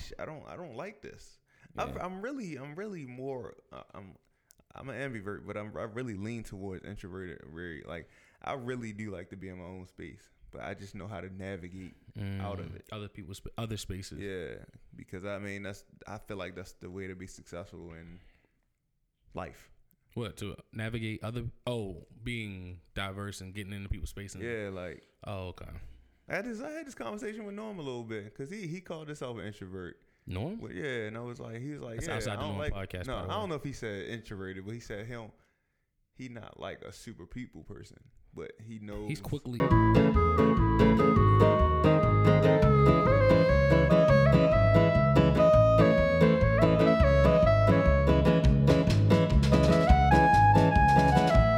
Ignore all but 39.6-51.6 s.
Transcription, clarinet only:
39.70 39.93 E4 medium
40.16 40.39 G#4 medium
40.38 40.61 F#4 medium
40.59 40.98 E4 medium
40.99 41.18 G#4 medium
41.17 41.84 F#4 medium
41.85 42.40 G#4 medium
42.44 42.63 A4 medium
42.63 42.74 A4 medium
42.74 43.08 G#4 medium
43.07 43.13 C5 medium
43.12 43.22 C#5 medium
43.21 43.50 C5 loud
43.49 43.89 C#5 medium
43.90 44.11 D#5 loud
44.10 44.28 C#5 loud
44.26 44.35 E5 medium
44.33 44.54 D#5 loud
44.53 45.17 E5 loud
45.39 45.83 D#5 loud
45.82 46.25 C#5 loud
46.23 46.45 C5 medium
46.43 46.60 C#5 medium
46.59 46.68 E5 medium
46.67 46.83 D#5 medium
46.86 47.05 E5 loud
47.04 47.28 C#5 loud
47.26 47.44 D#5 medium
47.46 47.67 E5 loud
47.72 48.07 C#5 medium
49.52 49.73 D#5 medium
49.71 49.89 E5 medium
49.88 50.10 F#5 loud
50.11 50.52 G#5 loud
50.53 50.71 A5 medium
50.71 51.11 G#5 medium
51.12 51.32 F#5 medium
51.30 51.57 E5 loud

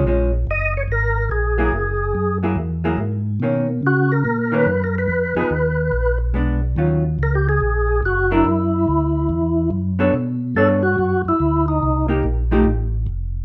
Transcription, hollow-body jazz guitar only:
0.06 0.30 F3 soft
0.06 0.30 G#3 soft
0.06 0.31 C#4 medium
1.58 1.71 F#3 medium
1.58 1.72 A#3 medium
1.58 1.72 E4 medium
1.58 1.72 G#4 medium
2.43 2.56 F#3 soft
2.43 2.56 A#3 soft
2.43 2.56 E4 medium
2.43 2.56 G#4 medium
2.84 2.97 F#3 medium
2.84 2.98 A#3 medium
2.84 2.98 E4 medium
2.84 2.98 G#4 medium
3.42 3.66 D#3 soft
3.42 3.66 A#3 soft
3.42 3.67 C#4 medium
4.52 4.65 D#3 medium
4.52 4.66 A#3 medium
4.52 4.66 C#4 medium
5.36 5.50 F3 medium
5.36 5.50 B3 medium
5.36 5.50 D#4 medium
5.36 5.50 G#4 medium
6.34 6.59 G#3 soft
6.34 6.60 B3 soft
6.34 6.60 D4 medium
6.78 7.02 D#3 soft
6.78 7.02 F#3 soft
6.78 7.02 C#4 soft
6.78 7.02 F4 medium
8.31 8.44 F#3 medium
8.31 8.45 D4 medium
8.31 8.45 E4 medium
8.31 8.45 A#4 medium
9.99 10.12 B3 medium
9.99 10.13 D4 medium
9.99 10.13 A4 medium
9.99 10.13 C#5 medium
10.57 10.81 B3 medium
10.57 10.81 D4 medium
10.57 10.81 A4 soft
10.57 10.81 C#5 medium
12.08 12.22 A#3 medium
12.08 12.22 D#4 medium
12.08 12.23 G4 medium
12.51 12.65 F3 medium
12.51 12.65 A3 medium
12.51 12.65 D#4 medium
12.51 12.65 G4 medium

